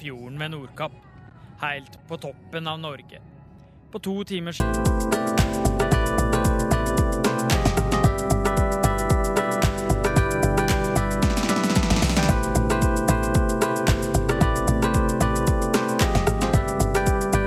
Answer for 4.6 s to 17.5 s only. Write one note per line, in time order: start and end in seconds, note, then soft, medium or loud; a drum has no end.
4.60 4.82 A1 loud
4.60 7.47 B2 medium
4.60 7.47 C3 medium
4.60 5.11 A3 medium
4.60 7.47 A3 medium
4.60 5.12 E4 medium
4.60 5.13 G4 medium
4.60 7.47 G4 medium
4.60 5.13 B4 medium
4.60 6.35 C5 loud
4.74 shaker medium
4.85 kick loud
4.85 shaker medium
5.00 shaker medium
5.11 5.65 A3 medium
5.11 5.65 E4 medium
5.11 5.65 G4 medium
5.11 5.66 B4 medium
5.11 5.66 D5 loud
5.11 cross-stick loud
5.11 shaker medium
5.27 shaker soft
5.39 5.62 G1 medium
5.39 kick medium
5.39 clap loud
5.39 shaker medium
5.53 shaker soft
5.65 5.88 G1 medium
5.65 shaker medium
5.79 5.89 A3 medium
5.79 5.89 E4 medium
5.79 5.90 G4 medium
5.79 5.90 B4 medium
5.79 5.90 D5 medium
5.79 cross-stick loud
5.79 shaker medium
5.91 6.15 A1 loud
5.91 6.24 A3 medium
5.91 6.24 E4 medium
5.91 6.24 G4 medium
5.91 6.25 B4 medium
5.91 6.25 D5 loud
5.91 kick loud
5.91 shaker medium
6.06 shaker medium
6.18 6.65 A1 medium
6.18 shaker medium
6.33 6.64 A3 medium
6.33 6.64 E4 medium
6.33 6.65 G4 medium
6.33 6.65 B4 medium
6.33 6.65 C5 loud
6.33 cross-stick medium
6.33 shaker medium
6.45 kick loud
6.45 shaker medium
6.59 shaker medium
6.71 6.95 A1 loud
6.71 7.15 A3 medium
6.71 7.15 E4 medium
6.71 7.15 G4 medium
6.71 7.16 B4 medium
6.71 7.16 D5 loud
6.71 shaker loud
6.86 shaker medium
6.97 kick loud
6.97 shaker medium
7.12 shaker medium
7.24 7.51 A3 medium
7.24 7.51 E4 medium
7.24 7.50 G4 medium
7.24 7.52 B4 medium
7.24 7.52 C5 loud
7.24 cross-stick loud
7.24 snare medium
7.24 shaker medium
7.39 shaker medium
7.50 7.83 F3 medium
7.50 7.83 F4 medium
7.50 7.84 G4 medium
7.50 7.84 G#4 medium
7.50 7.84 D#5 loud
7.50 kick medium
7.50 clap loud
7.50 shaker medium
7.65 7.76 F1 loud
7.65 snare medium
7.65 shaker medium
7.77 8.01 G#1 loud
7.77 cross-stick loud
7.77 shaker medium
7.92 8.01 F3 medium
7.92 8.02 F4 medium
7.92 8.02 G4 medium
7.92 8.02 G#4 medium
7.92 8.02 D#5 loud
7.92 snare medium
7.92 shaker soft
8.03 8.27 G1 loud
8.03 15.96 B2 medium
8.03 12.25 D3 medium
8.03 8.36 G3 medium
8.03 12.25 G3 medium
8.03 12.25 E4 medium
8.03 8.36 G4 medium
8.03 8.37 B4 medium
8.03 8.37 D5 medium
8.03 8.37 E5 loud
8.03 kick loud
8.03 shaker medium
8.18 shaker medium
8.30 8.78 G1 loud
8.30 shaker medium
8.45 8.76 G3 medium
8.45 8.77 G4 medium
8.45 8.77 B4 medium
8.45 8.77 D5 medium
8.45 8.77 E5 loud
8.45 cross-stick medium
8.45 shaker medium
8.57 kick loud
8.57 shaker medium
8.72 shaker soft
8.83 9.07 G1 loud
8.83 9.27 G3 medium
8.83 9.27 G4 medium
8.83 9.28 B4 medium
8.83 9.28 D5 medium
8.83 9.28 E5 loud
8.83 shaker loud
8.99 shaker medium
9.10 kick loud
9.10 shaker medium
9.24 shaker medium
9.36 9.90 G3 medium
9.36 9.90 G4 medium
9.36 9.90 B4 medium
9.36 9.90 D5 medium
9.36 9.91 E5 loud
9.36 cross-stick loud
9.36 shaker medium
9.51 shaker medium
9.63 9.87 G1 medium
9.63 kick loud
9.63 clap loud
9.63 shaker medium
9.78 shaker soft
9.90 10.13 G1 loud
9.90 shaker medium
10.04 10.14 G3 medium
10.04 10.14 G4 medium
10.04 10.14 B4 medium
10.04 10.15 D5 medium
10.04 10.15 G5 loud
10.04 cross-stick loud
10.04 shaker medium
10.16 10.40 G1 loud
10.16 10.49 G3 medium
10.16 10.49 G4 medium
10.16 10.49 B4 medium
10.16 10.49 D5 medium
10.16 10.50 G5 loud
10.16 kick loud
10.16 shaker medium
10.31 shaker medium
10.43 10.90 G1 loud
10.43 shaker medium
10.57 10.89 G3 medium
10.57 10.89 G4 medium
10.57 10.89 B4 medium
10.57 10.89 D5 medium
10.57 10.90 G5 loud
10.57 cross-stick medium
10.57 shaker medium
10.69 kick loud
10.69 clap medium
10.69 shaker medium
10.84 shaker soft
10.96 11.19 G1 loud
10.96 11.39 G3 medium
10.96 11.40 G4 medium
10.96 11.40 B4 medium
10.96 11.40 D5 medium
10.96 11.40 E5 loud
10.96 shaker loud
11.11 shaker medium
11.22 kick loud
11.22 snare medium
11.22 shaker medium
11.30 snare medium
11.37 snare medium
11.37 shaker medium
11.43 snare medium
11.49 12.02 G3 medium
11.49 12.02 G4 medium
11.49 12.03 B4 medium
11.49 12.03 D5 medium
11.49 12.03 E5 medium
11.49 snare medium
11.49 shaker medium
11.56 snare medium
11.64 snare medium
11.64 shaker soft
11.70 snare medium
11.75 12.25 A5 medium
11.75 kick medium
11.75 snare medium
11.75 shaker medium
11.83 snare medium
11.90 12.01 G1 medium
11.90 snare loud
11.90 shaker medium
11.96 snare medium
12.02 12.26 B1 loud
12.02 snare loud
12.02 open hi-hat medium
12.02 shaker medium
12.09 snare loud
12.16 12.26 G3 medium
12.16 12.27 G4 medium
12.16 12.27 B4 medium
12.16 12.27 D5 medium
12.16 12.27 G5 medium
12.16 snare loud
12.16 shaker soft
12.23 snare loud
12.28 12.52 A1 loud
12.28 15.97 C3 medium
12.28 12.61 A3 medium
12.28 15.97 A3 medium
12.28 12.61 E4 medium
12.28 14.39 G4 medium
12.28 12.61 G4 medium
12.28 12.62 B4 medium
12.28 12.62 C5 medium
12.28 kick loud
12.28 shaker medium
12.43 shaker medium
12.55 13.02 A1 loud
12.55 shaker medium
12.70 13.01 A3 medium
12.70 13.01 E4 medium
12.70 13.02 G4 medium
12.70 13.02 B4 medium
12.70 13.02 C5 loud
12.70 cross-stick medium
12.70 shaker medium
12.82 kick loud
12.82 shaker medium
12.96 shaker medium
13.08 13.32 A1 loud
13.08 13.52 A3 medium
13.08 13.52 E4 medium
13.08 13.52 G4 medium
13.08 13.53 B4 medium
13.08 13.53 C5 loud
13.08 shaker loud
13.23 shaker medium
13.34 kick loud
13.34 shaker medium
13.49 shaker medium
13.61 14.14 A3 medium
13.61 14.15 E4 medium
13.61 14.15 G4 medium
13.61 14.15 B4 medium
13.61 14.15 C5 medium
13.61 cross-stick loud
13.61 shaker medium
13.76 shaker medium
13.88 14.11 G1 medium
13.88 kick medium
13.88 clap loud
13.88 shaker medium
14.03 shaker soft
14.14 14.38 G1 medium
14.14 shaker medium
14.29 14.39 A3 medium
14.29 14.39 E4 medium
14.29 14.39 G4 medium
14.29 14.39 B4 medium
14.29 14.40 D5 loud
14.29 cross-stick loud
14.29 shaker medium
14.41 14.65 A1 loud
14.41 14.73 A3 medium
14.41 14.74 E4 medium
14.41 14.74 G4 medium
14.41 15.99 A4 medium
14.41 14.74 B4 medium
14.41 14.74 D5 medium
14.41 kick loud
14.41 shaker medium
14.56 shaker medium
14.68 15.15 A1 medium
14.68 shaker medium
14.82 15.14 A3 medium
14.82 15.14 E4 medium
14.82 15.14 G4 medium
14.82 15.14 B4 medium
14.82 15.15 C5 loud
14.82 cross-stick medium
14.82 shaker medium
14.94 kick loud
14.94 shaker medium
15.09 shaker medium
15.20 15.44 A1 loud
15.20 15.64 A3 medium
15.20 15.64 E4 medium
15.20 15.65 G4 medium
15.20 15.65 B4 medium
15.20 15.65 D5 loud
15.20 shaker loud
15.36 shaker medium
15.47 kick loud
15.47 shaker medium
15.62 shaker medium
15.74 16.00 A3 medium
15.74 16.01 E4 medium
15.74 16.00 G4 medium
15.74 16.01 B4 medium
15.74 16.01 C5 loud
15.74 cross-stick loud
15.74 snare medium
15.74 shaker medium
15.89 shaker soft
16.00 16.33 F3 medium
16.00 16.33 F4 medium
16.00 16.33 G4 medium
16.00 16.33 G#4 medium
16.00 16.34 D#5 loud
16.00 kick loud
16.00 clap loud
16.00 shaker medium
16.15 16.26 F1 loud
16.15 snare medium
16.15 shaker soft
16.27 16.50 G#1 loud
16.27 cross-stick loud
16.27 shaker medium
16.41 16.51 F3 medium
16.41 16.51 F4 medium
16.41 16.51 G4 medium
16.41 16.52 G#4 medium
16.41 16.52 C5 loud
16.41 snare medium
16.41 shaker medium
16.53 16.77 G1 loud
16.53 17.46 B2 medium
16.53 17.46 D3 medium
16.53 16.86 G3 medium
16.53 17.46 G3 medium
16.53 17.46 E4 medium
16.53 16.86 G4 medium
16.53 16.86 B4 medium
16.53 16.86 D5 medium
16.53 16.87 E5 medium
16.53 kick loud
16.53 shaker medium
16.68 shaker medium
16.80 17.27 G1 loud
16.80 shaker medium
16.94 17.26 G3 medium
16.94 17.26 G4 medium
16.94 17.26 B4 medium
16.94 17.27 D5 medium
16.94 17.27 G5 loud
16.94 cross-stick medium
16.94 shaker medium
17.06 kick medium
17.06 shaker medium
17.21 shaker medium
17.33 17.46 G1 loud
17.33 17.46 G3 medium
17.33 17.46 G4 medium
17.33 17.46 B4 medium
17.33 17.46 D5 medium
17.33 17.46 G5 loud
17.33 shaker medium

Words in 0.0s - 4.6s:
fjorden ved Nordkapp. Helt på toppen av Norge. På to timers